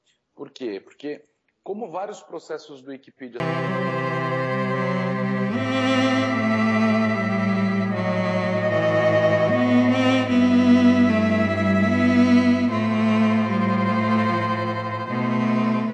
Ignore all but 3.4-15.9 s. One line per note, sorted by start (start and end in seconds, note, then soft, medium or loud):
3.40 5.50 C3 medium
3.40 3.68 E3 loud
3.40 5.50 G4 medium
3.40 5.51 C5 medium
3.67 3.89 F#3 medium
3.87 4.48 E3 medium
4.48 4.69 G3 medium
4.68 5.13 F#3 loud
5.12 5.56 G3 medium
5.54 10.30 A2 medium
5.54 6.37 C4 loud
5.54 7.89 G4 medium
5.54 7.90 E5 medium
6.35 7.16 A3 loud
7.14 7.93 G3 loud
7.93 8.73 F#3 loud
7.93 10.25 F#4 medium
7.93 10.25 D#5 medium
8.71 9.51 E3 loud
9.50 9.90 B3 loud
9.89 10.28 C4 loud
10.29 12.70 G2 medium
10.29 11.11 B3 loud
10.29 12.67 E4 medium
10.29 12.68 E5 medium
11.09 11.51 A3 loud
11.49 11.90 G3 loud
11.89 12.70 B3 loud
12.70 15.06 A2 medium
12.70 13.50 A3 loud
12.70 15.06 F4 medium
12.70 15.87 C5 medium
13.49 13.91 G3 loud
13.89 14.31 A3 loud
14.29 14.70 F3 medium
15.09 15.89 B2 medium
15.09 15.93 A3 loud
15.09 15.87 D#4 medium
15.90 15.93 B4 medium